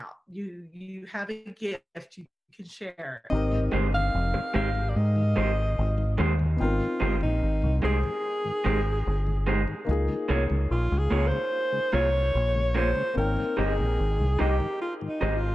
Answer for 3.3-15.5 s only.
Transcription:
Already playing: alto saxophone D#5
3.30 fingered electric bass G#1, grand piano C4 D#4 G4
3.34 grand piano A#4
3.52 tonewheel organ G#2 D#3
3.71 fingered electric bass G1, tonewheel organ G#3 C4 G4, clean electric guitar G#3 D#4 G4 C5
3.93 tonewheel organ G#2 D#3, alto saxophone F5
4.14 fingered electric bass F1
4.34 tonewheel organ G#2 D#3, muted clean electric guitar stroke
4.54 fingered electric bass G#1, clean electric guitar G#3 D#4 G4 C5, tonewheel organ G#3 C4 G4, alto saxophone F5
4.75 tonewheel organ G#2 D#3
4.89 alto saxophone D5
4.96 fingered electric bass G#2, alto saxophone D#5
5.16 tonewheel organ G#2 D#3
5.36 fingered electric bass G#1, clean electric guitar G#3 D#4 G4 C5, tonewheel organ G#3 C4 G4
5.79 fingered electric bass G#1
5.98 tonewheel organ G#2 D#3
6.18 fingered electric bass D#2, clean electric guitar G#3 D#4 G4 C5, tonewheel organ G#3 C4 G4
6.39 tonewheel organ G#2 D#3
6.56 grand piano B3 D#4 G5
6.61 fingered electric bass G#1, grand piano C4 A#4, alto saxophone F4
6.80 tonewheel organ G#2 D#3
7.00 fingered electric bass G1, tonewheel organ G#3 C4 G4, clean electric guitar G#3 D#4 G4 C5
7.21 fingered electric bass A#1, tonewheel organ G#2 D#3, alto saxophone D#4
7.43 fingered electric bass G#1
7.62 fingered electric bass C2, tonewheel organ G#2 D#3
7.82 fingered electric bass C2, tonewheel organ G#3 C4 G4, clean electric guitar G#3 D#4 G4 C5, alto saxophone G#4
8.03 tonewheel organ G#2 D#3
8.44 tonewheel organ G#2 D#3
8.64 fingered electric bass G#1, clean electric guitar G#3 D#4 G4 C5, tonewheel organ G#3 C4 G4
9.07 fingered electric bass G1
9.27 tonewheel organ G#2 D#3
9.47 clean electric guitar G#3 D#4 G4 C5, tonewheel organ G#3 C4 G4
9.68 tonewheel organ G#2 D#3
9.85 fingered electric bass C#2, grand piano A#3 D#4 F4
9.91 grand piano G#4
10.09 tonewheel organ C#3 G#3
10.28 fingered electric bass C2, tonewheel organ A#3 C#4 F4, clean electric guitar A#3 F4 G#4 C#5
10.50 fingered electric bass C#2, tonewheel organ C#3 G#3
10.71 fingered electric bass A#1, alto saxophone F4
10.91 fingered electric bass C#2, tonewheel organ C#3 G#3
10.99 alto saxophone G#4
11.10 fingered electric bass C#2, tonewheel organ A#3 C#4 F4, clean electric guitar A#3 F4 G#4 C#5
11.27 alto saxophone C5
11.32 tonewheel organ C#3 G#3
11.72 tonewheel organ C#3 G#3
11.92 fingered electric bass C2, tonewheel organ A#3 C#4 F4, clean electric guitar A#3 F4 G#4 C#5, alto saxophone C#5
12.35 fingered electric bass A#1
12.55 tonewheel organ C#3 G#3
12.74 tonewheel organ A#3 C#4 F4, clean electric guitar A#3 F4 G#4 C#5, alto saxophone C5
12.95 tonewheel organ C#3 G#3
13.14 fingered electric bass G#1, grand piano A#3 C4 D#4, alto saxophone A#4
13.19 grand piano G5
13.37 tonewheel organ G#2 D#3
13.56 fingered electric bass G1, tonewheel organ G#3 C4 G4, clean electric guitar D#4 G4 C5 D#5, alto saxophone G#4
13.78 fingered electric bass A#1, tonewheel organ G#2 D#3
14.00 fingered electric bass G#1
14.19 fingered electric bass C2, tonewheel organ G#2 D#3
14.39 fingered electric bass C2, tonewheel organ G#3 C4 G4, clean electric guitar D#4 G4 C5 D#5, alto saxophone G4
14.60 tonewheel organ G#2 D#3
14.82 alto saxophone F4
15.01 tonewheel organ G#2 D#3
15.09 alto saxophone D#4
15.21 fingered electric bass G#1, tonewheel organ G#3 C4 G4, clean electric guitar D#4 G4 C5 D#5
15.36 alto saxophone F4

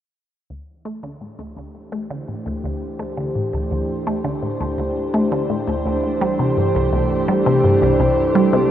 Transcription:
0.50 synth arpeggio sound D2, ambient pad E3
0.65 ambient pad A3
0.82 synth arpeggio sound A3, ambient pad D4
0.97 ambient pad G4
1.03 synth arpeggio sound D3
1.20 synth arpeggio sound A2, ambient pad C5
1.39 synth arpeggio sound D2
1.57 synth arpeggio sound D2
1.92 synth arpeggio sound A3
2.11 synth arpeggio sound D3
2.28 synth arpeggio sound A2
2.46 synth arpeggio sound D2
2.64 synth arpeggio sound D2
2.99 synth arpeggio sound A3
3.17 synth arpeggio sound D3
3.35 synth arpeggio sound A2
3.53 synth arpeggio sound D2
3.71 synth arpeggio sound D2
4.07 synth arpeggio sound A3
4.25 synth arpeggio sound D3
4.43 synth arpeggio sound A2
4.60 synth arpeggio sound D2
4.78 synth arpeggio sound D2
5.14 synth arpeggio sound A3
5.32 synth arpeggio sound D3
5.50 synth arpeggio sound A2
5.67 synth arpeggio sound D2
5.85 synth arpeggio sound D2
6.21 synth arpeggio sound G3
6.39 synth arpeggio sound C3
6.57 synth arpeggio sound G2
6.75 synth arpeggio sound C2
6.93 synth arpeggio sound C2
7.28 synth arpeggio sound G3
7.46 synth arpeggio sound C3
7.64 synth arpeggio sound G2
7.82 synth arpeggio sound C2
8.00 synth arpeggio sound C2
8.35 synth arpeggio sound G3
8.53 synth arpeggio sound C3

